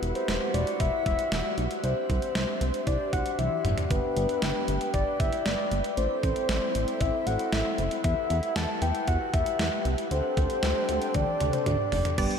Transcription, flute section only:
Already playing: E4 F#4 G4 F#5
1.84 D4 G4 C5 E5
3.91 B4 G5
5.97 C4 E4 A4 E5
8.04 G4 B4 F#5
10.11 D4 A4 G5
12.18 D4 G4 B4 G5

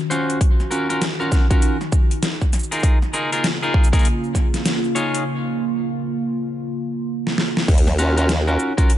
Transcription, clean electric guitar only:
0.10 C#4 F4 F#4 C5
0.71 C#4 F4 F#4 A#4
0.89 C#4 F4 F#4 A#4
1.20 C#4 F4 F#4 A#4
1.50 C#4 F4 F#4 A#4
2.71 D#4 F4 G#4 A#4
3.13 D#4 F4 G#4 A#4
3.32 D#4 F4 G#4 A#4
3.62 D#4 F4 G#4 A#4
3.93 D#4 F4 G#4 A#4
4.95 D#4 F4 G#4 C#5
7.98 C#4 F4 F#4 A#4
8.17 C#4 F4 F#4 A#4
8.47 C#4 F4 F#4 A#4
8.77 C#4 F4 F#4 A#4

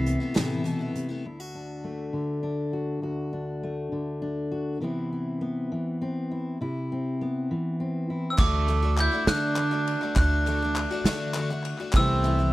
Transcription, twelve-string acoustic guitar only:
Already playing: A3 B3 E4
0.20 A3 B3 E4
0.34 C3 E3 A3 B3 E4
0.64 E3 A3 B3 E4
0.79 A3 B3 E4
1.09 A3 B3 E4
8.37 D3 A3 D4 F#4
8.68 D3 A3 D4 F#4
8.82 A3 D4 F#4
9.11 A3 D4 F#4
9.27 D3 A3 D4 F#4
9.56 D3 A3 D4 F#4
9.71 A3 D4 F#4
10.01 A3 D4 F#4
10.16 D3 A3 D4 F#4
10.46 D3 A3 D4 F#4
10.62 A3 D4 F#4
10.91 A3 D4 F#4
11.06 D3 A3 D4 F#4
11.35 D3 A3 D4 F#4
11.50 A3 D4 F#4
11.80 A3 D4 F#4
11.95 C3 E3 A3 B3 E4
12.24 E3 A3 B3 E4
12.39 A3 B3 E4

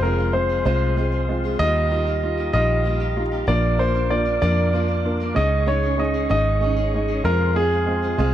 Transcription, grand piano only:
0.03 A#4
0.33 C5
0.66 C5
1.59 D#5
2.53 D#5
3.48 D5
3.79 C5
4.10 D5
4.42 D5
5.36 D#5
5.68 C#5
5.99 D#5
6.31 D#5
7.25 A#4
7.56 G#4
8.19 G#4

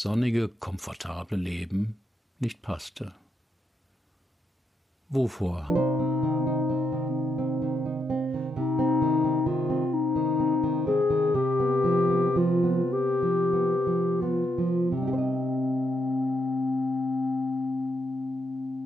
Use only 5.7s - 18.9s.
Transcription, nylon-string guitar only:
5.75 C3 C5
5.99 C4
6.23 D#3
6.47 D#4
6.69 C4
6.92 D#3
7.38 C4
7.62 D#3
7.86 D#4
8.10 C4
8.34 D#3
8.56 C3
8.79 C4
9.02 D#3
9.24 C4
9.46 D#3
9.70 C4
10.16 D#3
10.40 C4
10.63 D#3
10.87 C4
11.10 D#3
11.34 C3
11.60 B3
11.84 F3
12.10 B3
12.36 F3
12.64 B3
13.23 F3
13.53 B3
13.87 F3
14.22 B3
14.58 F3
14.92 C3
14.97 G3
15.02 D#4
15.07 G4
15.13 C5
15.18 D#5

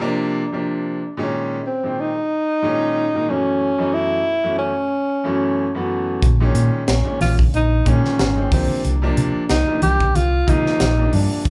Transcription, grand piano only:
0.00 C3 F3 A#3 D4
0.52 C3 F3 A#3 D4
1.17 A#2 D#3 G#3 C#4
1.65 G#3 C#4
1.83 A#2 D#3 G#3 C4
2.15 G#3 D#4
2.62 A#2 D#3 G#3 C#4
3.14 A#2 D#3 G#3 A#3
3.28 F#2 B2 E3 A3 C#4
3.78 F#2 B2 E3 A3 D#4
4.25 A3 B3
4.43 F#2 B2 E3 A3 C#4
4.77 A3 C#4
5.24 F#2 B2 E3 A3 C#4
5.74 F#2 B2 E3 A3 B3
6.40 A#2 D#3 G#3 C#4
6.87 G#3 C#4
7.04 A#2 D#3 G#3 C#4
7.38 G#3 C#4
7.85 A#2 D#3 G#3 C#4
8.36 A#2 D#3 G#3 C4
8.52 C3 F3 A#3 D4
9.02 C3 F3 A#3 D4
9.49 A#3 D4
9.67 C3 F3 A#3 D4
10.00 A#3 D4
10.47 C3 F3 A#3 F4
10.97 C3 F3 A#3 D4

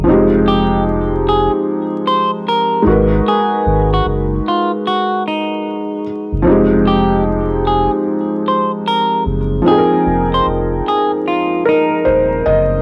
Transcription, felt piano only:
0.04 F3 C4
0.09 D#4 G4
0.14 G#3
2.82 G#3 D#4
2.87 F#4 A#4
2.92 B4
6.42 F3 C4
6.47 D#4 G4
6.52 G#3
9.62 F3 C4
9.66 D#4 G5
9.71 G#4
9.78 A#4
11.65 A#4
12.05 C5
12.46 D#5

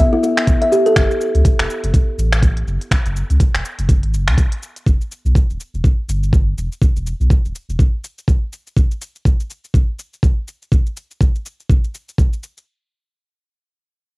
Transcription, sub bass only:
0.96 F#1
1.35 C#2
1.59 E1
1.84 F#1
2.18 A1
2.67 F#1
3.05 F#1
3.30 C#2
3.54 E1
3.79 F#1
4.03 A1
4.13 F#1
4.27 C#2
4.86 E1
5.25 B1
5.50 D1
5.74 E1
6.08 G1
6.57 E1
6.96 E1
7.20 B1
7.45 D1
7.69 E1

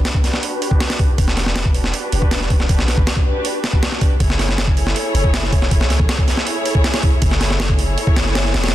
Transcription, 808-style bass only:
1.18 E1
2.13 E1
2.50 D1
2.79 B1
2.97 G1
4.20 F#1
5.14 F#1
5.52 E1
5.80 C#2
5.99 A1
7.22 F#1
8.17 F#1
8.54 E1

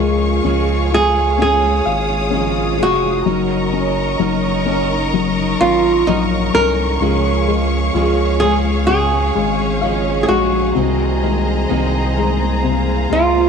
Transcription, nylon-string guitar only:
Already playing: A#4
0.94 G#4
1.42 G#4
2.83 F#4
5.61 F4
6.07 D#4
6.55 A#4
8.40 G#4
8.87 G#4
10.23 G#4
10.28 F#4
13.13 F4

